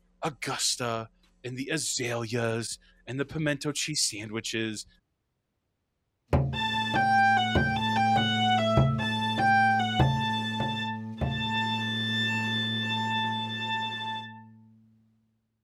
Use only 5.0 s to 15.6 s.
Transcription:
6.33 11.20 A2 medium
6.33 frame drum medium
6.53 6.96 A5 medium
6.53 frame drum soft
6.73 frame drum soft
6.94 7.37 G5 loud
6.94 frame drum medium
7.37 7.57 F#5 medium
7.55 7.76 G5 medium
7.55 frame drum medium
7.76 7.96 A5 medium
7.76 frame drum soft
7.96 8.17 G5 medium
7.96 frame drum soft
8.16 8.58 F#5 medium
8.16 frame drum medium
8.58 8.78 E5 medium
8.77 frame drum medium
8.98 9.39 A5 medium
8.98 frame drum soft
9.18 frame drum soft
9.38 9.79 G5 medium
9.38 frame drum medium
9.79 10.00 F#5 medium
9.99 10.81 A5 medium
9.99 frame drum medium
10.20 frame drum soft
10.60 frame drum medium
11.21 14.18 A2 medium
11.21 14.18 A5 medium
11.21 frame drum medium

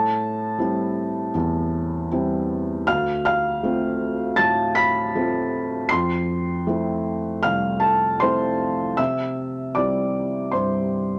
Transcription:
0.00 0.56 A2 medium
0.00 1.30 A4 medium
0.00 1.34 A5 medium
0.58 1.30 G3 soft
0.58 1.30 C4 soft
0.58 1.31 E4 medium
1.34 2.08 E2 medium
2.12 2.83 G3 soft
2.12 2.83 C4 medium
2.12 2.84 E4 medium
2.87 3.61 D2 medium
2.87 3.23 F5 medium
2.87 3.24 F6 loud
3.25 4.35 F5 medium
3.25 4.38 F6 medium
3.63 4.34 A3 medium
3.63 4.35 C4 medium
3.63 4.35 F4 medium
4.36 5.12 A2 medium
4.36 4.73 A5 medium
4.36 4.75 A6 medium
4.75 5.87 B5 medium
4.75 5.90 B6 loud
5.15 5.87 A3 medium
5.15 5.88 C4 soft
5.15 5.88 F4 medium
5.89 6.65 F2 medium
5.89 7.40 C6 medium
5.89 7.43 C7 medium
6.67 7.40 A3 medium
6.67 7.40 C4 soft
6.67 7.41 E4 medium
7.43 8.19 C2 medium
7.43 7.80 F5 medium
7.43 7.82 F6 medium
7.80 8.18 A4 medium
7.80 8.20 A5 medium
8.20 8.95 A3 soft
8.20 8.95 C4 soft
8.20 8.95 E4 medium
8.20 8.95 C5 medium
8.20 8.98 C6 medium
8.97 9.74 C3 medium
8.97 9.72 E5 medium
8.97 9.75 E6 medium
9.75 10.51 G3 soft
9.75 10.51 C4 soft
9.75 10.51 E4 soft
9.75 10.50 D5 medium
9.75 10.54 D6 medium
10.52 11.18 G2 soft
10.52 11.18 C5 medium
10.52 11.18 C6 medium

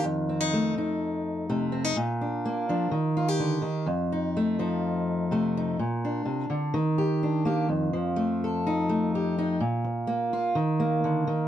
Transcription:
0.00 1.95 F2 medium
0.00 0.76 D#3 medium
0.29 0.41 C4 soft
0.41 0.76 D#4 soft
0.53 1.48 A3 medium
0.77 1.72 D#4 soft
0.77 muted steel-string acoustic guitar stroke medium
1.50 1.94 C3 medium
1.50 1.94 A3 soft
1.72 1.84 C4 medium
1.84 1.96 D#4 soft
1.96 2.92 A#2 medium
2.21 2.68 D4 soft
2.45 2.90 A#3 medium
2.69 2.90 F3 medium
2.69 2.89 D4 medium
2.91 3.61 D#3 medium
3.17 3.28 F4 medium
3.28 3.87 G4 soft
3.40 3.63 D3 medium
3.62 3.86 D#3 medium
3.86 5.78 F2 medium
4.12 4.58 D#4 soft
4.37 5.31 A3 medium
4.59 5.76 F3 medium
4.59 5.55 D#4 medium
5.31 5.76 C3 medium
5.31 5.76 A3 medium
5.57 5.77 D#4 medium
5.79 6.25 A#2 medium
6.05 6.73 D4 soft
6.25 6.49 C3 medium
6.50 6.74 D3 medium
6.74 7.93 D#3 medium
6.98 7.45 G4 medium
7.23 7.67 D4 medium
7.45 7.67 A#3 medium
7.45 7.67 G4 medium
7.69 9.60 F2 medium
7.93 9.58 F3 medium
8.16 8.88 A3 medium
8.44 9.14 A4 medium
8.67 9.37 D#4 medium
8.89 9.58 A3 medium
9.15 9.59 G4 medium
9.39 9.59 D#4 medium
9.60 10.56 A#2 medium
9.84 muted steel-string acoustic guitar stroke medium
10.07 10.53 A#3 medium
10.33 10.56 F4 medium
10.55 11.26 D#3 medium
10.80 11.47 A#3 medium
11.04 11.28 D3 medium
11.27 11.47 D#3 medium

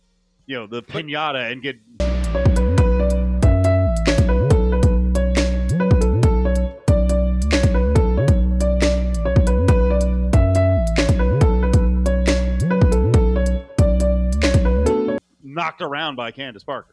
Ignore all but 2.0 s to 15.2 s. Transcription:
2.00 2.25 B1 loud
2.00 2.32 D5 medium
2.00 downlifter medium
2.24 2.36 A1 medium
2.24 closed hi-hat medium
2.35 2.45 B1 medium
2.35 2.55 C#5 medium
2.45 2.69 B1 loud
2.45 kick medium
2.56 2.76 B4 medium
2.56 closed hi-hat medium
2.67 2.77 F#2 medium
2.78 3.40 B1 loud
2.78 2.98 B4 loud
2.78 kick loud
2.78 closed hi-hat medium
3.00 3.19 D5 medium
3.10 closed hi-hat medium
3.43 3.87 F#2 loud
3.43 3.63 E5 medium
3.43 kick loud
3.43 closed hi-hat medium
3.64 4.05 E5 medium
3.64 closed hi-hat medium
3.86 4.17 A1 medium
3.97 closed hi-hat medium
4.07 4.27 C#5 medium
4.07 snare loud
4.07 clap loud
4.18 4.41 B1 loud
4.18 kick medium
4.18 closed hi-hat medium
4.29 4.49 B4 medium
4.40 4.50 D3 medium
4.50 4.82 B1 loud
4.50 4.70 A4 loud
4.50 kick loud
4.50 closed hi-hat medium
4.72 4.92 B4 medium
4.83 5.71 B1 loud
4.83 kick medium
4.83 closed hi-hat medium
5.15 5.35 C#5 medium
5.15 closed hi-hat medium
5.37 5.78 C#5 medium
5.37 snare loud
5.37 clap medium
5.37 closed hi-hat medium
5.69 5.90 F#3 loud
5.69 closed hi-hat medium
5.80 6.00 B4 medium
5.91 6.14 B1 loud
5.91 kick medium
6.01 6.21 A4 medium
6.01 closed hi-hat medium
6.12 6.23 B2 medium
6.23 6.65 B1 loud
6.23 6.43 A4 loud
6.23 kick loud
6.23 closed hi-hat medium
6.45 6.65 C#5 medium
6.55 closed hi-hat medium
6.88 7.43 B1 loud
6.88 7.08 D5 medium
6.88 kick loud
6.88 closed hi-hat medium
7.09 7.50 D5 medium
7.09 closed hi-hat medium
7.42 7.54 D2 loud
7.42 closed hi-hat medium
7.52 7.63 B1 loud
7.52 7.73 C#5 medium
7.52 snare loud
7.52 clap loud
7.63 7.87 B1 loud
7.63 kick medium
7.63 closed hi-hat medium
7.74 7.94 B4 medium
7.85 7.95 D2 medium
7.95 8.19 B1 loud
7.95 8.16 A4 loud
7.95 kick loud
7.95 closed hi-hat medium
8.17 8.28 D3 loud
8.17 8.37 C#5 medium
8.28 9.16 B1 loud
8.28 kick medium
8.28 closed hi-hat medium
8.61 8.80 D5 medium
8.61 closed hi-hat medium
8.82 9.23 D5 medium
8.82 snare loud
8.82 clap medium
8.82 closed hi-hat medium
9.14 9.27 A1 loud
9.14 closed hi-hat medium
9.25 9.36 B1 loud
9.25 9.45 C#5 medium
9.36 9.59 B1 loud
9.36 kick medium
9.47 9.67 B4 medium
9.47 closed hi-hat medium
9.58 9.68 F#2 medium
9.68 10.31 B1 loud
9.68 9.88 B4 loud
9.68 kick loud
9.68 closed hi-hat medium
9.90 10.10 D5 medium
10.01 closed hi-hat medium
10.33 10.78 F#2 loud
10.33 10.53 E5 medium
10.33 kick loud
10.33 closed hi-hat medium
10.55 10.96 E5 medium
10.55 closed hi-hat medium
10.76 11.07 A1 loud
10.87 closed hi-hat medium
10.98 11.18 C#5 medium
10.98 snare loud
10.98 clap loud
11.09 11.32 B1 loud
11.09 kick medium
11.09 closed hi-hat medium
11.19 11.39 B4 medium
11.30 11.41 D3 medium
11.41 11.72 B1 loud
11.41 11.61 A4 loud
11.41 kick loud
11.41 closed hi-hat medium
11.63 11.83 B4 medium
11.73 12.61 B1 loud
11.73 kick medium
11.73 closed hi-hat medium
12.06 12.26 C#5 medium
12.06 closed hi-hat medium
12.27 12.68 C#5 medium
12.27 snare loud
12.27 clap medium
12.27 closed hi-hat medium
12.60 12.80 F#3 loud
12.60 closed hi-hat medium
12.71 12.91 B4 medium
12.81 13.05 B1 loud
12.81 kick medium
12.92 13.12 A4 medium
12.92 closed hi-hat medium
13.03 13.13 B2 medium
13.14 13.55 B1 loud
13.14 13.34 A4 loud
13.14 kick loud
13.14 closed hi-hat medium
13.36 13.56 C#5 medium
13.46 closed hi-hat medium
13.79 14.34 B1 loud
13.79 13.99 D5 medium
13.79 kick loud
13.79 closed hi-hat medium
14.00 14.41 D5 medium
14.00 closed hi-hat medium
14.32 14.45 D2 loud
14.32 closed hi-hat medium
14.43 14.54 B1 loud
14.43 14.63 C#5 medium
14.43 snare loud
14.43 clap loud
14.54 14.77 B1 loud
14.54 kick medium
14.54 closed hi-hat medium
14.65 14.85 B4 medium
14.76 14.86 D2 loud
14.83 15.18 A3 medium
14.83 15.18 B3 medium
14.83 15.18 D4 medium
14.83 15.06 A4 loud
14.83 closed hi-hat medium
14.88 15.18 F#4 medium
14.88 15.18 A4 medium
15.08 15.18 C#5 medium

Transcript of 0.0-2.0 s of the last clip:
you know, the pinata and get